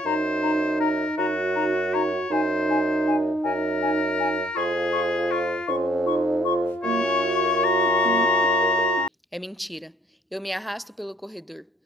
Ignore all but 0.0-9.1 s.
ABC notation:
X:1
M:6/8
L:1/16
Q:3/8=53
K:Db
V:1 name="Flute"
b2 b2 b2 b2 b2 b2 | a2 a2 a2 a2 a2 a2 | d'2 d'2 d'2 d'2 d'2 d'2 | [K:Gblyd] d'12 |]
V:2 name="Oboe"
c4 B2 G4 d2 | c4 z2 B6 | A4 F2 z6 | [K:Gblyd] d4 b8 |]
V:3 name="Clarinet"
E2 E2 E2 E2 E2 E2 | E2 E2 E2 E2 E2 E2 | F2 F2 F2 F2 F2 F2 | [K:Gblyd] B, D G B G D B, D G B G D |]
V:4 name="French horn"
E6 G6 | E8- E2 z2 | F6 D2 E2 F2- | [K:Gblyd] F12 |]
V:5 name="Bassoon" clef=bass
G,,6 G,,6 | G,,6 G,,6 | F,,6 F,,6 | [K:Gblyd] G,,12 |]